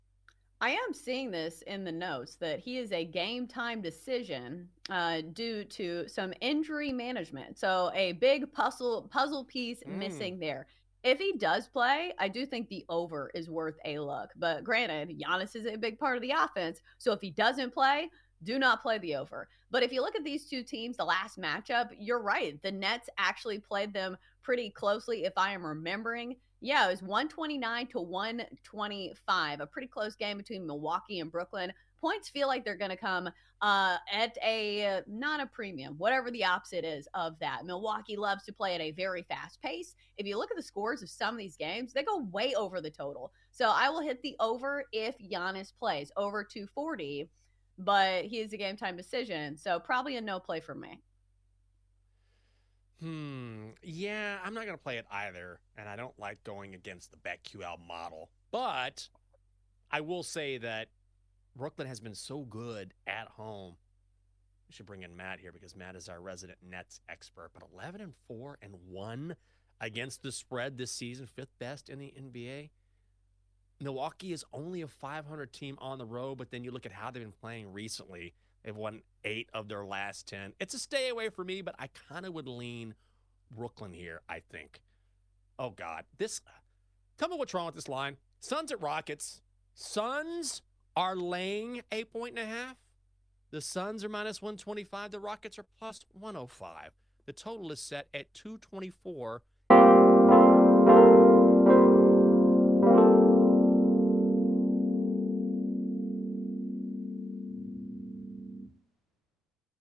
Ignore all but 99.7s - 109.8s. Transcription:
tine electric piano
Already playing: G3 A#3 C4 F4 A#4 C5
99.70 G4
100.28 G3 A#3 C4 F4 A4
100.86 G3 A#3 C4 F4 A4
100.97 A#4
101.66 G3 A#3 C4 F4
101.70 C5
102.83 G3 A#3
102.90 C4 F4
102.98 A4

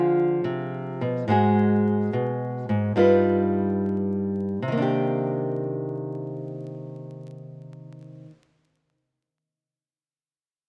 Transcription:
nylon-string guitar
Already playing: D3 F3 F4 G#4
0.44 C3
1.01 B2
1.28 G#2 G#3 F#4 G#4
2.13 B2
2.69 G#2
2.96 G2 G3 D#4 F4 B4
4.62 C3
4.68 D#3
4.72 A#3
4.78 D4
4.82 G4

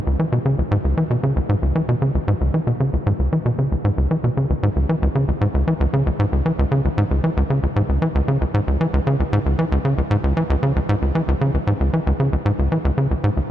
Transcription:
analog synth bass
0.07 C#2
0.19 E3
0.32 B2
0.46 C#3
0.59 C#2
0.71 G#2
0.85 C#2
0.97 E3
1.10 B2
1.23 C#3
1.36 C#2
1.49 G#2
1.62 C#2
1.75 E3
1.89 B2
2.02 C#3
2.15 C#2
2.28 G#2
2.41 C#2
2.54 E3
2.67 B2
2.80 C#3
2.93 C#2
3.06 G#2
3.19 C#2
3.33 E3
3.46 B2
3.59 C#3
3.72 C#2
3.85 G#2
3.98 C#2
4.11 E3
4.24 B2
4.37 C#3
4.50 C#2
4.63 G#2
4.76 C#2
4.89 E3
5.02 C#2
5.15 C#3
5.28 C#2
5.41 G#2
5.54 C#2
5.68 E3
5.80 C#2
5.93 C#3
6.06 C#2
6.19 G#2
6.32 C#2
6.46 E3
6.59 C#2
6.72 C#3
6.85 C#2
6.98 G#2
7.11 C#2
7.24 E3
7.37 C#2
7.50 C#3
7.63 C#2
7.76 G#2
7.89 C#2
8.02 E3
8.15 C#2
8.28 C#3
8.41 C#2
8.54 G#2
8.68 C#2
8.81 E3
8.93 C#2
9.07 C#3
9.20 C#2
9.33 G#2
9.46 C#2
9.59 E3
9.72 C#2
9.85 C#3
9.98 C#2
10.11 G#2
10.24 C#2
10.37 E3
10.50 C#2
10.63 C#3
10.76 C#2
10.89 G#2
11.02 C#2
11.15 E3
11.28 C#2
11.41 C#3
11.54 C#2
11.67 G#2
11.80 C#2
11.93 E3
12.07 C#2
12.20 C#3
12.33 C#2
12.46 G#2
12.59 C#2
12.72 E3
12.85 C#2
12.98 C#3
13.11 C#2
13.24 G#2
13.37 C#2

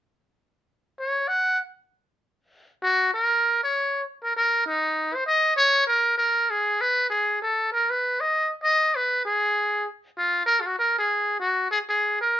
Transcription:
muted trumpet
0.99 C#5
1.28 F#5
2.83 F#4
3.14 A#4
3.63 C#5
4.24 A#4
4.36 A#4
4.67 D#4
5.15 C5
5.27 D#5
5.57 C#5
5.87 A#4
6.18 A#4
6.50 G#4
6.81 B4
7.10 G#4
7.42 A4
7.73 A#4
7.90 B4
8.20 D#5
8.63 D#5
8.96 B4
9.25 G#4
10.18 F4
10.46 A#4
10.61 F4
10.66 F#4
10.79 A#4
10.99 G#4
11.40 F#4
11.71 G#4
11.89 G#4
12.21 A#4

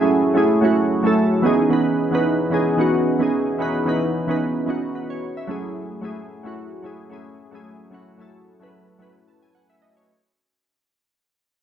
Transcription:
synth keys
Already playing: F#3 A3 C#4 E4 F#4
0.00 G#4
0.34 F#3 A3 C#4 E4 G#4
0.61 F#3 A3 C#4 E4 F#4
1.03 F#3 A3 C#4 E4 A4
1.42 E3 B3 C#4 D#4 G#4
1.69 E3 B3 C#4 D#4 B4
2.11 E3 B3 C#4 D#4 B4
2.50 E3 B3 C#4 D#4 G#4
2.77 E3 B3 C#4 D#4 F#4
3.19 E3 B3 C#4 D#4 G#4
3.58 E3 B3 C#4 D#4 B4
3.85 E3 B3 C#4 D#4 B4
4.27 E3 B3 C#4 D#4 B4
4.66 E3 B3 C#4 D#4 F#4
4.95 B4
5.10 C#5
5.37 E5
5.47 F#3 A3 C#4 E4 G#4
6.01 F#3 A3 C#4 E4 G#4
6.43 F#3 A3 C#4 E4 F#4
6.82 F#3 A3 C#4 E4 G#4
7.10 F#3 A3 C#4 E4 G#4
7.51 F#3 A3 C#4 E4 G#4
7.91 F#3 A3 C#4 E4 F#4
8.18 F#3 A3 C#4 E4 A4
8.60 F#3 A3 C#4 E4 B4
8.99 F#3 A3 C#4 E4 B4
9.28 A5
9.43 G#5
9.55 F#5
9.70 E5
9.82 D#5
9.97 C#5

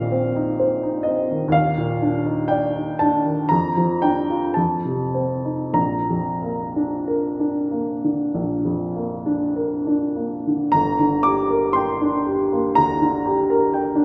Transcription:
upright piano
Already playing: A#1 A#2 D#3 C4 D#4 C5 D#5 F5
0.12 C4
0.36 D#4
0.60 C5
0.83 D#4
1.03 C4 D#5
1.31 D#3
1.48 D#2
1.52 F5
1.78 A#2
2.02 D4
2.26 D#4
2.48 D5 G5
2.75 D#4
2.99 D4 A5
3.25 D#3
3.49 F2 A#5
3.77 F3
4.02 D4 G5
4.30 F4
4.54 F2 A5
4.85 C3
5.15 C4
5.45 D#4
5.73 A#1 A#5
6.10 F2
6.43 A#3
6.76 D4
7.08 A#4
7.40 D4
7.71 A#3
8.04 D3
8.35 A#1
8.65 F2
8.96 A#3
9.26 D4
9.56 A#4
9.87 D4
10.16 A#3
10.47 D3
10.72 G1 A#5
10.99 D3
11.23 G4 D6
11.51 A#4
11.73 G5 C6
12.01 D4
12.27 G4
12.53 A#3
12.75 D2 A#5
13.02 D3
13.26 G4
13.50 A#4
13.74 G5
13.95 D4

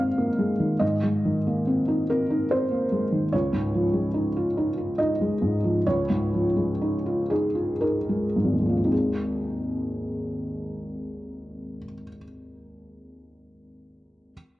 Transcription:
felt piano
Already playing: G#2 D#3 G#3 A#3 C4 D#4 D#5 F5
0.18 A#3
0.39 G#3
0.60 D#3
0.79 G#2 D#5
1.03 G#3
1.25 D#3
1.47 A#3
1.67 C4
1.88 D#4
2.10 C4 A#4
2.30 D#4
2.51 C4 C5
2.71 A#3
2.92 G#3
3.12 D#3
3.33 C#2 C#5
3.53 G#2
3.74 F3
3.93 G#3
4.14 D#4
4.37 F4
4.57 D#4
4.78 F4
4.98 D#4 D#5
5.21 G#3
5.42 G#2
5.64 F3
5.87 C#2 C#5
6.10 G#2
6.33 F3
6.56 G#3
6.82 D#4
7.06 F4
7.30 D#4 G#4
7.55 F4
7.81 D#4 A#4
8.09 G#3
8.36 G#2
8.44 G#1
8.53 D#2
8.60 G#3
8.65 F3 A#3
8.77 C4
8.85 D#4
8.92 G#4

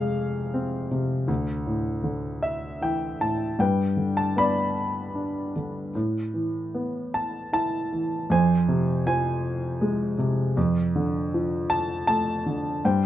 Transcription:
grand piano
Already playing: F2 C3 G#3 G#4 C5 F5 G#5
0.54 C4
0.91 C3
1.28 D2
1.66 A2
2.04 D3
2.42 E5
2.81 E3 G5
3.21 A2 A5
3.59 G2 B4 G5
3.97 D3
4.17 A5
4.36 B3 D5 B5
5.15 D4
5.56 D3
5.95 A2
6.34 E3
6.75 B3
7.14 A5
7.53 E4 A5
7.93 E3
8.30 F2 C5 G#5
8.68 C3
9.06 F3 C5 G#5
9.81 G#3
10.18 C3
10.57 F2
10.95 D3
11.34 F3
11.70 A5
12.07 A3 A5
12.46 D3
12.85 G2 C5 G5

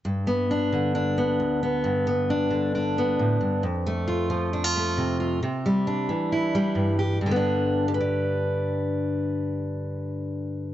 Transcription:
steel-string acoustic guitar
0.05 G2
0.27 B3
0.51 D4
0.72 D3
0.95 D4
1.18 B3
1.40 D2
1.63 B3
1.84 G2
2.07 B3
2.30 D4
2.50 D3
2.75 D4
2.98 B3
3.19 A2
3.41 G2
3.63 F2
3.86 A3
4.08 F4
4.30 F3
4.53 D4
4.64 F4
4.76 A3
4.97 C3
5.20 F4
5.43 C3
5.66 G3
5.87 D4
6.09 E3
6.32 E4
6.55 G3
6.75 G2
6.99 G4
7.21 G2
7.26 D3
7.31 B3
7.36 D4
7.88 G4
7.94 B4
8.01 D5

